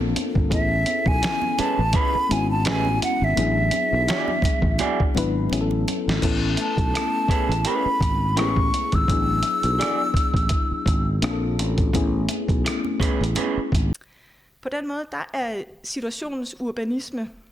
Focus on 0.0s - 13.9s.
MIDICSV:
0, 0, Header, 1, 8, 480
1, 0, Start_track
1, 0, Key_signature, 3, "major"
1, 0, Tempo, 714286
1, 342, Time_signature, 4, 2, 24, 8
1, 9361, End_track
2, 0, Start_track
2, 0, Title_t, "Flute"
2, 0, Program_c, 0, 73
2, 354, Note_on_c, 0, 76, 90
2, 724, Note_on_c, 0, 80, 93
2, 734, Note_off_c, 0, 76, 0
2, 1072, Note_on_c, 0, 81, 88
2, 1082, Note_off_c, 0, 80, 0
2, 1318, Note_on_c, 0, 83, 110
2, 1328, Note_off_c, 0, 81, 0
2, 1561, Note_on_c, 0, 80, 94
2, 1571, Note_off_c, 0, 83, 0
2, 1680, Note_off_c, 0, 80, 0
2, 1684, Note_on_c, 0, 81, 89
2, 1780, Note_off_c, 0, 81, 0
2, 1803, Note_on_c, 0, 80, 93
2, 2017, Note_off_c, 0, 80, 0
2, 2039, Note_on_c, 0, 78, 85
2, 2179, Note_on_c, 0, 76, 83
2, 2189, Note_off_c, 0, 78, 0
2, 3366, Note_off_c, 0, 76, 0
2, 4440, Note_on_c, 0, 81, 82
2, 5155, Note_on_c, 0, 83, 89
2, 5165, Note_off_c, 0, 81, 0
2, 5629, Note_on_c, 0, 85, 85
2, 5640, Note_off_c, 0, 83, 0
2, 6012, Note_on_c, 0, 88, 88
2, 6022, Note_off_c, 0, 85, 0
2, 7443, Note_off_c, 0, 88, 0
2, 9361, End_track
3, 0, Start_track
3, 0, Title_t, "Clean electric guitar"
3, 0, Program_c, 1, 27
3, 1066, Note_on_c, 1, 61, 77
3, 1069, Note_on_c, 1, 68, 75
3, 1073, Note_on_c, 1, 71, 82
3, 1209, Note_off_c, 1, 61, 0
3, 1210, Note_off_c, 1, 68, 0
3, 1212, Note_off_c, 1, 71, 0
3, 1304, Note_on_c, 1, 61, 76
3, 1310, Note_on_c, 1, 68, 75
3, 1311, Note_on_c, 1, 71, 85
3, 1448, Note_off_c, 1, 61, 0
3, 1451, Note_off_c, 1, 68, 0
3, 1451, Note_off_c, 1, 71, 0
3, 1785, Note_on_c, 1, 61, 78
3, 1787, Note_on_c, 1, 68, 94
3, 1789, Note_on_c, 1, 71, 95
3, 1928, Note_off_c, 1, 61, 0
3, 1929, Note_off_c, 1, 68, 0
3, 1930, Note_off_c, 1, 71, 0
3, 2744, Note_on_c, 1, 66, 78
3, 2747, Note_on_c, 1, 68, 79
3, 2753, Note_on_c, 1, 74, 81
3, 2888, Note_off_c, 1, 66, 0
3, 2889, Note_off_c, 1, 68, 0
3, 2892, Note_off_c, 1, 74, 0
3, 3224, Note_on_c, 1, 66, 79
3, 3224, Note_on_c, 1, 68, 84
3, 3232, Note_on_c, 1, 74, 85
3, 3367, Note_off_c, 1, 66, 0
3, 3368, Note_off_c, 1, 68, 0
3, 3371, Note_off_c, 1, 74, 0
3, 4900, Note_on_c, 1, 61, 72
3, 4904, Note_on_c, 1, 68, 85
3, 4909, Note_on_c, 1, 71, 85
3, 5046, Note_off_c, 1, 61, 0
3, 5047, Note_off_c, 1, 68, 0
3, 5050, Note_off_c, 1, 71, 0
3, 5144, Note_on_c, 1, 61, 67
3, 5145, Note_on_c, 1, 68, 77
3, 5153, Note_on_c, 1, 71, 91
3, 5287, Note_off_c, 1, 61, 0
3, 5288, Note_off_c, 1, 68, 0
3, 5292, Note_off_c, 1, 71, 0
3, 5621, Note_on_c, 1, 61, 77
3, 5622, Note_on_c, 1, 68, 85
3, 5625, Note_on_c, 1, 71, 88
3, 5766, Note_off_c, 1, 61, 0
3, 5767, Note_off_c, 1, 68, 0
3, 5768, Note_off_c, 1, 71, 0
3, 6577, Note_on_c, 1, 66, 66
3, 6579, Note_on_c, 1, 68, 77
3, 6582, Note_on_c, 1, 74, 91
3, 6724, Note_off_c, 1, 66, 0
3, 6725, Note_off_c, 1, 68, 0
3, 6727, Note_off_c, 1, 74, 0
3, 8737, Note_on_c, 1, 61, 80
3, 8741, Note_on_c, 1, 68, 78
3, 8743, Note_on_c, 1, 71, 79
3, 8884, Note_off_c, 1, 61, 0
3, 8886, Note_off_c, 1, 68, 0
3, 8887, Note_off_c, 1, 71, 0
3, 8980, Note_on_c, 1, 61, 86
3, 8983, Note_on_c, 1, 68, 82
3, 8989, Note_on_c, 1, 71, 75
3, 9126, Note_off_c, 1, 61, 0
3, 9127, Note_off_c, 1, 68, 0
3, 9130, Note_off_c, 1, 71, 0
3, 9361, End_track
4, 0, Start_track
4, 0, Title_t, "FM electric piano"
4, 0, Program_c, 2, 5
4, 0, Control_c, 2, 64, 127
4, 0, Note_on_c, 2, 58, 88
4, 0, Note_on_c, 2, 60, 79
4, 0, Note_on_c, 2, 62, 77
4, 0, Note_on_c, 2, 65, 75
4, 0, Note_on_c, 2, 69, 91
4, 315, Note_off_c, 2, 58, 0
4, 318, Note_off_c, 2, 60, 0
4, 319, Note_off_c, 2, 62, 0
4, 324, Note_off_c, 2, 65, 0
4, 338, Note_on_c, 2, 68, 73
4, 343, Note_on_c, 2, 59, 69
4, 347, Note_off_c, 2, 69, 0
4, 350, Note_on_c, 2, 61, 65
4, 351, Control_c, 2, 64, 0
4, 356, Note_on_c, 2, 64, 69
4, 360, Note_on_c, 2, 69, 74
4, 472, Control_c, 2, 64, 127
4, 1248, Note_off_c, 2, 68, 0
4, 1251, Note_off_c, 2, 59, 0
4, 1254, Note_off_c, 2, 61, 0
4, 1257, Note_off_c, 2, 64, 0
4, 1259, Note_off_c, 2, 69, 0
4, 1540, Note_on_c, 2, 56, 71
4, 1550, Note_on_c, 2, 59, 63
4, 1552, Note_on_c, 2, 61, 62
4, 1560, Note_on_c, 2, 64, 61
4, 1562, Note_on_c, 2, 66, 74
4, 2222, Note_off_c, 2, 56, 0
4, 2227, Note_off_c, 2, 59, 0
4, 2228, Note_off_c, 2, 61, 0
4, 2232, Note_off_c, 2, 64, 0
4, 2233, Note_off_c, 2, 66, 0
4, 2260, Note_on_c, 2, 54, 73
4, 2263, Note_on_c, 2, 59, 61
4, 2269, Note_on_c, 2, 62, 66
4, 2271, Control_c, 2, 64, 0
4, 2276, Note_on_c, 2, 64, 62
4, 2280, Note_on_c, 2, 68, 81
4, 2385, Control_c, 2, 64, 127
4, 3169, Note_off_c, 2, 54, 0
4, 3170, Note_off_c, 2, 59, 0
4, 3173, Note_off_c, 2, 62, 0
4, 3177, Note_off_c, 2, 64, 0
4, 3179, Note_off_c, 2, 68, 0
4, 3459, Note_on_c, 2, 54, 88
4, 3463, Note_on_c, 2, 59, 82
4, 3472, Note_on_c, 2, 62, 83
4, 3476, Note_on_c, 2, 64, 78
4, 3480, Note_on_c, 2, 71, 91
4, 3696, Note_off_c, 2, 54, 0
4, 3702, Note_off_c, 2, 59, 0
4, 3704, Note_on_c, 2, 54, 87
4, 3707, Note_off_c, 2, 62, 0
4, 3709, Note_off_c, 2, 64, 0
4, 3710, Control_c, 2, 64, 0
4, 3710, Note_on_c, 2, 59, 83
4, 3711, Note_off_c, 2, 71, 0
4, 3714, Note_on_c, 2, 61, 84
4, 3717, Note_on_c, 2, 64, 86
4, 3721, Note_on_c, 2, 68, 75
4, 3760, Note_off_c, 2, 68, 0
4, 3769, Note_on_c, 2, 69, 101
4, 3809, Control_c, 2, 64, 127
4, 4157, Note_off_c, 2, 54, 0
4, 4160, Note_off_c, 2, 59, 0
4, 4162, Note_off_c, 2, 61, 0
4, 4163, Note_off_c, 2, 64, 0
4, 4181, Note_on_c, 2, 57, 79
4, 4186, Note_on_c, 2, 59, 73
4, 4190, Note_off_c, 2, 69, 0
4, 4190, Note_on_c, 2, 61, 75
4, 4191, Control_c, 2, 64, 0
4, 4195, Note_on_c, 2, 64, 75
4, 4201, Note_on_c, 2, 69, 86
4, 4306, Control_c, 2, 64, 127
4, 5089, Note_off_c, 2, 57, 0
4, 5092, Note_off_c, 2, 59, 0
4, 5094, Note_off_c, 2, 61, 0
4, 5096, Note_off_c, 2, 64, 0
4, 5100, Note_off_c, 2, 69, 0
4, 5625, Note_on_c, 2, 56, 64
4, 5631, Note_on_c, 2, 59, 59
4, 5638, Note_on_c, 2, 61, 58
4, 5638, Note_on_c, 2, 64, 62
4, 5645, Note_on_c, 2, 68, 75
4, 6078, Note_off_c, 2, 56, 0
4, 6080, Note_off_c, 2, 59, 0
4, 6084, Note_off_c, 2, 61, 0
4, 6084, Note_off_c, 2, 64, 0
4, 6088, Note_off_c, 2, 68, 0
4, 6105, Note_on_c, 2, 54, 61
4, 6110, Control_c, 2, 64, 0
4, 6112, Note_on_c, 2, 59, 65
4, 6118, Note_on_c, 2, 62, 63
4, 6122, Note_on_c, 2, 64, 65
4, 6126, Note_on_c, 2, 68, 74
4, 6225, Control_c, 2, 64, 127
4, 7011, Note_off_c, 2, 54, 0
4, 7015, Note_off_c, 2, 59, 0
4, 7018, Note_off_c, 2, 62, 0
4, 7020, Note_off_c, 2, 64, 0
4, 7022, Note_off_c, 2, 68, 0
4, 7539, Note_on_c, 2, 58, 80
4, 7544, Note_on_c, 2, 60, 71
4, 7545, Note_on_c, 2, 62, 75
4, 7551, Control_c, 2, 64, 0
4, 7555, Note_on_c, 2, 65, 74
4, 7557, Note_on_c, 2, 68, 72
4, 7597, Note_off_c, 2, 68, 0
4, 7601, Note_on_c, 2, 69, 90
4, 7656, Control_c, 2, 64, 127
4, 7994, Note_off_c, 2, 58, 0
4, 7997, Note_off_c, 2, 60, 0
4, 7998, Note_off_c, 2, 62, 0
4, 8002, Note_off_c, 2, 65, 0
4, 8019, Note_on_c, 2, 57, 87
4, 8025, Note_off_c, 2, 69, 0
4, 8025, Note_on_c, 2, 59, 81
4, 8027, Note_on_c, 2, 61, 74
4, 8030, Control_c, 2, 64, 0
4, 8033, Note_on_c, 2, 64, 81
4, 8038, Note_on_c, 2, 68, 92
4, 8166, Control_c, 2, 64, 127
4, 8928, Note_off_c, 2, 57, 0
4, 8932, Note_off_c, 2, 59, 0
4, 8933, Note_off_c, 2, 61, 0
4, 8936, Note_off_c, 2, 64, 0
4, 8938, Note_off_c, 2, 68, 0
4, 9361, End_track
5, 0, Start_track
5, 0, Title_t, "Fretless electric bass"
5, 0, Program_c, 3, 35
5, 0, Note_on_c, 3, 34, 94
5, 85, Note_off_c, 3, 34, 0
5, 240, Note_on_c, 3, 31, 89
5, 345, Note_off_c, 3, 31, 0
5, 345, Note_on_c, 3, 33, 83
5, 559, Note_off_c, 3, 33, 0
5, 714, Note_on_c, 3, 35, 79
5, 811, Note_off_c, 3, 35, 0
5, 1201, Note_on_c, 3, 33, 86
5, 1295, Note_off_c, 3, 33, 0
5, 1551, Note_on_c, 3, 32, 80
5, 1791, Note_off_c, 3, 32, 0
5, 1791, Note_on_c, 3, 33, 91
5, 2003, Note_off_c, 3, 33, 0
5, 2160, Note_on_c, 3, 32, 84
5, 2255, Note_off_c, 3, 32, 0
5, 2266, Note_on_c, 3, 33, 95
5, 2480, Note_off_c, 3, 33, 0
5, 2638, Note_on_c, 3, 35, 76
5, 2733, Note_off_c, 3, 35, 0
5, 3111, Note_on_c, 3, 33, 89
5, 3210, Note_off_c, 3, 33, 0
5, 3468, Note_on_c, 3, 32, 93
5, 3681, Note_off_c, 3, 32, 0
5, 3708, Note_on_c, 3, 33, 90
5, 3921, Note_off_c, 3, 33, 0
5, 4084, Note_on_c, 3, 32, 79
5, 4177, Note_off_c, 3, 32, 0
5, 4186, Note_on_c, 3, 33, 77
5, 4400, Note_off_c, 3, 33, 0
5, 4555, Note_on_c, 3, 35, 69
5, 4652, Note_off_c, 3, 35, 0
5, 5033, Note_on_c, 3, 33, 90
5, 5130, Note_off_c, 3, 33, 0
5, 5383, Note_on_c, 3, 32, 79
5, 5622, Note_off_c, 3, 32, 0
5, 5622, Note_on_c, 3, 33, 75
5, 5838, Note_off_c, 3, 33, 0
5, 6003, Note_on_c, 3, 32, 77
5, 6096, Note_off_c, 3, 32, 0
5, 6109, Note_on_c, 3, 33, 83
5, 6322, Note_off_c, 3, 33, 0
5, 6476, Note_on_c, 3, 35, 77
5, 6572, Note_off_c, 3, 35, 0
5, 6949, Note_on_c, 3, 33, 77
5, 7048, Note_off_c, 3, 33, 0
5, 7301, Note_on_c, 3, 32, 80
5, 7517, Note_off_c, 3, 32, 0
5, 7544, Note_on_c, 3, 34, 91
5, 7785, Note_off_c, 3, 34, 0
5, 7785, Note_on_c, 3, 33, 85
5, 7999, Note_off_c, 3, 33, 0
5, 8024, Note_on_c, 3, 33, 93
5, 8239, Note_off_c, 3, 33, 0
5, 8392, Note_on_c, 3, 35, 80
5, 8490, Note_off_c, 3, 35, 0
5, 8875, Note_on_c, 3, 33, 91
5, 8972, Note_off_c, 3, 33, 0
5, 9225, Note_on_c, 3, 32, 81
5, 9361, Note_off_c, 3, 32, 0
5, 9361, End_track
6, 0, Start_track
6, 0, Title_t, "Muted clean electric guitar strokes"
6, 820, Note_on_c, 9, 29, 41
6, 887, Note_off_c, 9, 29, 0
6, 4662, Note_on_c, 9, 29, 33
6, 4729, Note_off_c, 9, 29, 0
6, 8499, Note_on_c, 9, 29, 43
6, 8566, Note_off_c, 9, 29, 0
6, 9361, End_track
7, 0, Start_track
7, 0, Title_t, "Muted fretless electric bass strokes"
7, 1070, Note_on_c, 9, 29, 47
7, 1137, Note_off_c, 9, 29, 0
7, 1445, Note_on_c, 9, 29, 45
7, 1513, Note_off_c, 9, 29, 0
7, 2977, Note_on_c, 9, 29, 46
7, 3044, Note_off_c, 9, 29, 0
7, 4898, Note_on_c, 9, 29, 41
7, 4965, Note_off_c, 9, 29, 0
7, 5278, Note_on_c, 9, 29, 46
7, 5345, Note_off_c, 9, 29, 0
7, 6817, Note_on_c, 9, 29, 44
7, 6885, Note_off_c, 9, 29, 0
7, 7200, Note_on_c, 9, 29, 44
7, 7267, Note_off_c, 9, 29, 0
7, 8737, Note_on_c, 9, 29, 41
7, 8805, Note_off_c, 9, 29, 0
7, 9119, Note_on_c, 9, 29, 46
7, 9187, Note_off_c, 9, 29, 0
7, 9361, End_track
8, 0, Start_track
8, 0, Title_t, "Drums"
8, 0, Note_on_c, 9, 63, 65
8, 66, Note_off_c, 9, 63, 0
8, 109, Note_on_c, 9, 42, 76
8, 112, Note_on_c, 9, 62, 30
8, 112, Note_on_c, 9, 63, 66
8, 176, Note_off_c, 9, 42, 0
8, 179, Note_off_c, 9, 62, 0
8, 179, Note_off_c, 9, 63, 0
8, 237, Note_on_c, 9, 36, 81
8, 305, Note_off_c, 9, 36, 0
8, 342, Note_on_c, 9, 36, 107
8, 345, Note_on_c, 9, 62, 29
8, 345, Note_on_c, 9, 64, 65
8, 348, Note_on_c, 9, 42, 81
8, 409, Note_off_c, 9, 36, 0
8, 412, Note_off_c, 9, 62, 0
8, 412, Note_off_c, 9, 64, 0
8, 415, Note_off_c, 9, 42, 0
8, 578, Note_on_c, 9, 42, 67
8, 592, Note_on_c, 9, 63, 62
8, 646, Note_off_c, 9, 42, 0
8, 659, Note_off_c, 9, 63, 0
8, 711, Note_on_c, 9, 36, 90
8, 778, Note_off_c, 9, 36, 0
8, 825, Note_on_c, 9, 42, 74
8, 835, Note_on_c, 9, 38, 104
8, 836, Note_on_c, 9, 26, 76
8, 892, Note_off_c, 9, 42, 0
8, 902, Note_off_c, 9, 38, 0
8, 903, Note_off_c, 9, 26, 0
8, 951, Note_on_c, 9, 63, 62
8, 1019, Note_off_c, 9, 63, 0
8, 1063, Note_on_c, 9, 64, 67
8, 1066, Note_on_c, 9, 42, 66
8, 1130, Note_off_c, 9, 64, 0
8, 1133, Note_off_c, 9, 42, 0
8, 1294, Note_on_c, 9, 63, 60
8, 1294, Note_on_c, 9, 64, 57
8, 1296, Note_on_c, 9, 42, 74
8, 1300, Note_on_c, 9, 36, 84
8, 1361, Note_off_c, 9, 63, 0
8, 1361, Note_off_c, 9, 64, 0
8, 1363, Note_off_c, 9, 42, 0
8, 1367, Note_off_c, 9, 36, 0
8, 1553, Note_on_c, 9, 42, 68
8, 1620, Note_off_c, 9, 42, 0
8, 1781, Note_on_c, 9, 42, 69
8, 1794, Note_on_c, 9, 38, 109
8, 1795, Note_on_c, 9, 26, 81
8, 1848, Note_off_c, 9, 42, 0
8, 1861, Note_off_c, 9, 38, 0
8, 1862, Note_off_c, 9, 26, 0
8, 1912, Note_on_c, 9, 63, 65
8, 1980, Note_off_c, 9, 63, 0
8, 2032, Note_on_c, 9, 42, 75
8, 2032, Note_on_c, 9, 62, 30
8, 2032, Note_on_c, 9, 63, 64
8, 2099, Note_off_c, 9, 42, 0
8, 2099, Note_off_c, 9, 62, 0
8, 2099, Note_off_c, 9, 63, 0
8, 2266, Note_on_c, 9, 62, 30
8, 2266, Note_on_c, 9, 64, 62
8, 2267, Note_on_c, 9, 42, 89
8, 2333, Note_off_c, 9, 62, 0
8, 2333, Note_off_c, 9, 64, 0
8, 2334, Note_off_c, 9, 42, 0
8, 2495, Note_on_c, 9, 42, 68
8, 2509, Note_on_c, 9, 62, 30
8, 2509, Note_on_c, 9, 63, 64
8, 2562, Note_off_c, 9, 42, 0
8, 2577, Note_off_c, 9, 62, 0
8, 2577, Note_off_c, 9, 63, 0
8, 2740, Note_on_c, 9, 62, 24
8, 2745, Note_on_c, 9, 42, 69
8, 2755, Note_on_c, 9, 38, 104
8, 2756, Note_on_c, 9, 26, 83
8, 2807, Note_off_c, 9, 62, 0
8, 2812, Note_off_c, 9, 42, 0
8, 2822, Note_off_c, 9, 38, 0
8, 2823, Note_off_c, 9, 26, 0
8, 2874, Note_on_c, 9, 63, 63
8, 2941, Note_off_c, 9, 63, 0
8, 2972, Note_on_c, 9, 36, 87
8, 2982, Note_on_c, 9, 64, 72
8, 2991, Note_on_c, 9, 42, 62
8, 3039, Note_off_c, 9, 36, 0
8, 3049, Note_off_c, 9, 64, 0
8, 3058, Note_off_c, 9, 42, 0
8, 3105, Note_on_c, 9, 36, 83
8, 3172, Note_off_c, 9, 36, 0
8, 3215, Note_on_c, 9, 62, 26
8, 3215, Note_on_c, 9, 63, 60
8, 3215, Note_on_c, 9, 64, 61
8, 3219, Note_on_c, 9, 42, 69
8, 3282, Note_off_c, 9, 62, 0
8, 3282, Note_off_c, 9, 63, 0
8, 3282, Note_off_c, 9, 64, 0
8, 3286, Note_off_c, 9, 42, 0
8, 3360, Note_on_c, 9, 36, 82
8, 3427, Note_off_c, 9, 36, 0
8, 3458, Note_on_c, 9, 62, 27
8, 3476, Note_on_c, 9, 42, 66
8, 3525, Note_off_c, 9, 62, 0
8, 3543, Note_off_c, 9, 42, 0
8, 3693, Note_on_c, 9, 62, 31
8, 3714, Note_on_c, 9, 42, 75
8, 3760, Note_off_c, 9, 62, 0
8, 3781, Note_off_c, 9, 42, 0
8, 3836, Note_on_c, 9, 63, 71
8, 3903, Note_off_c, 9, 63, 0
8, 3950, Note_on_c, 9, 62, 31
8, 3950, Note_on_c, 9, 63, 66
8, 3953, Note_on_c, 9, 42, 75
8, 4017, Note_off_c, 9, 62, 0
8, 4017, Note_off_c, 9, 63, 0
8, 4020, Note_off_c, 9, 42, 0
8, 4094, Note_on_c, 9, 38, 83
8, 4161, Note_off_c, 9, 38, 0
8, 4181, Note_on_c, 9, 36, 101
8, 4181, Note_on_c, 9, 49, 88
8, 4188, Note_on_c, 9, 42, 73
8, 4248, Note_off_c, 9, 36, 0
8, 4249, Note_off_c, 9, 49, 0
8, 4256, Note_off_c, 9, 42, 0
8, 4417, Note_on_c, 9, 42, 53
8, 4484, Note_off_c, 9, 42, 0
8, 4552, Note_on_c, 9, 36, 73
8, 4557, Note_on_c, 9, 42, 30
8, 4619, Note_off_c, 9, 36, 0
8, 4624, Note_off_c, 9, 42, 0
8, 4673, Note_on_c, 9, 42, 63
8, 4683, Note_on_c, 9, 37, 92
8, 4740, Note_off_c, 9, 42, 0
8, 4750, Note_off_c, 9, 37, 0
8, 4895, Note_on_c, 9, 36, 78
8, 4911, Note_on_c, 9, 42, 62
8, 4962, Note_off_c, 9, 36, 0
8, 4978, Note_off_c, 9, 42, 0
8, 5051, Note_on_c, 9, 42, 30
8, 5118, Note_off_c, 9, 42, 0
8, 5139, Note_on_c, 9, 42, 66
8, 5206, Note_off_c, 9, 42, 0
8, 5379, Note_on_c, 9, 36, 84
8, 5393, Note_on_c, 9, 42, 65
8, 5446, Note_off_c, 9, 36, 0
8, 5460, Note_off_c, 9, 42, 0
8, 5626, Note_on_c, 9, 42, 64
8, 5638, Note_on_c, 9, 37, 97
8, 5693, Note_off_c, 9, 42, 0
8, 5706, Note_off_c, 9, 37, 0
8, 5755, Note_on_c, 9, 36, 97
8, 5822, Note_off_c, 9, 36, 0
8, 5872, Note_on_c, 9, 42, 70
8, 5939, Note_off_c, 9, 42, 0
8, 5996, Note_on_c, 9, 42, 33
8, 5998, Note_on_c, 9, 36, 82
8, 6063, Note_off_c, 9, 42, 0
8, 6066, Note_off_c, 9, 36, 0
8, 6102, Note_on_c, 9, 36, 96
8, 6112, Note_on_c, 9, 42, 78
8, 6169, Note_off_c, 9, 36, 0
8, 6179, Note_off_c, 9, 42, 0
8, 6334, Note_on_c, 9, 42, 63
8, 6402, Note_off_c, 9, 42, 0
8, 6474, Note_on_c, 9, 42, 32
8, 6541, Note_off_c, 9, 42, 0
8, 6591, Note_on_c, 9, 42, 64
8, 6602, Note_on_c, 9, 37, 104
8, 6658, Note_off_c, 9, 42, 0
8, 6669, Note_off_c, 9, 37, 0
8, 6813, Note_on_c, 9, 36, 79
8, 6832, Note_on_c, 9, 42, 64
8, 6880, Note_off_c, 9, 36, 0
8, 6899, Note_off_c, 9, 42, 0
8, 6946, Note_on_c, 9, 36, 76
8, 6965, Note_on_c, 9, 42, 29
8, 7013, Note_off_c, 9, 36, 0
8, 7033, Note_off_c, 9, 42, 0
8, 7051, Note_on_c, 9, 42, 72
8, 7058, Note_on_c, 9, 36, 80
8, 7118, Note_off_c, 9, 42, 0
8, 7126, Note_off_c, 9, 36, 0
8, 7297, Note_on_c, 9, 36, 90
8, 7308, Note_on_c, 9, 42, 60
8, 7364, Note_off_c, 9, 36, 0
8, 7375, Note_off_c, 9, 42, 0
8, 7542, Note_on_c, 9, 42, 67
8, 7555, Note_on_c, 9, 37, 92
8, 7609, Note_off_c, 9, 42, 0
8, 7622, Note_off_c, 9, 37, 0
8, 7790, Note_on_c, 9, 42, 74
8, 7857, Note_off_c, 9, 42, 0
8, 7914, Note_on_c, 9, 42, 33
8, 7915, Note_on_c, 9, 36, 80
8, 7982, Note_off_c, 9, 42, 0
8, 7983, Note_off_c, 9, 36, 0
8, 8020, Note_on_c, 9, 36, 101
8, 8024, Note_on_c, 9, 62, 29
8, 8024, Note_on_c, 9, 64, 64
8, 8028, Note_on_c, 9, 42, 77
8, 8087, Note_off_c, 9, 36, 0
8, 8091, Note_off_c, 9, 62, 0
8, 8091, Note_off_c, 9, 64, 0
8, 8096, Note_off_c, 9, 42, 0
8, 8256, Note_on_c, 9, 42, 60
8, 8271, Note_on_c, 9, 63, 62
8, 8323, Note_off_c, 9, 42, 0
8, 8338, Note_off_c, 9, 63, 0
8, 8390, Note_on_c, 9, 36, 82
8, 8395, Note_on_c, 9, 42, 32
8, 8457, Note_off_c, 9, 36, 0
8, 8462, Note_off_c, 9, 42, 0
8, 8508, Note_on_c, 9, 42, 71
8, 8518, Note_on_c, 9, 37, 99
8, 8575, Note_off_c, 9, 42, 0
8, 8586, Note_off_c, 9, 37, 0
8, 8632, Note_on_c, 9, 63, 63
8, 8699, Note_off_c, 9, 63, 0
8, 8734, Note_on_c, 9, 36, 87
8, 8744, Note_on_c, 9, 62, 29
8, 8744, Note_on_c, 9, 64, 68
8, 8753, Note_on_c, 9, 42, 70
8, 8801, Note_off_c, 9, 36, 0
8, 8811, Note_off_c, 9, 62, 0
8, 8811, Note_off_c, 9, 64, 0
8, 8820, Note_off_c, 9, 42, 0
8, 8895, Note_on_c, 9, 42, 30
8, 8962, Note_off_c, 9, 42, 0
8, 8974, Note_on_c, 9, 62, 28
8, 8974, Note_on_c, 9, 63, 57
8, 8974, Note_on_c, 9, 64, 56
8, 8978, Note_on_c, 9, 42, 67
8, 9041, Note_off_c, 9, 62, 0
8, 9041, Note_off_c, 9, 63, 0
8, 9041, Note_off_c, 9, 64, 0
8, 9045, Note_off_c, 9, 42, 0
8, 9220, Note_on_c, 9, 36, 83
8, 9237, Note_on_c, 9, 42, 62
8, 9288, Note_off_c, 9, 36, 0
8, 9305, Note_off_c, 9, 42, 0
8, 9361, End_track
0, 0, End_of_file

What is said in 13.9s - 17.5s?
På den måde der er situationens urbanisme